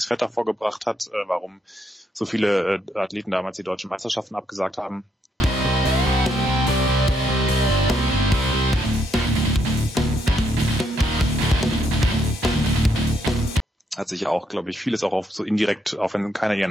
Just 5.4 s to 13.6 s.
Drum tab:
HH |o---o---o---o---|o---o---o---o---|o-o---o-o-o---o-|o-o-o-o-o-o-o-o-|
SD |--------o-------|--------o-------|----o-------o---|----o-------o---|
BD |o---------------|o-----------o---|o-------o------o|o-----o-o--o----|

HH |o-o-o-o-o-o-o-o-|
SD |----o-------o---|
BD |o-------o------o|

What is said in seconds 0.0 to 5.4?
Vetter vorgebracht hat, äh, warum so viele äh, Athleten damals die deutschen Meisterschaften abgesagt haben,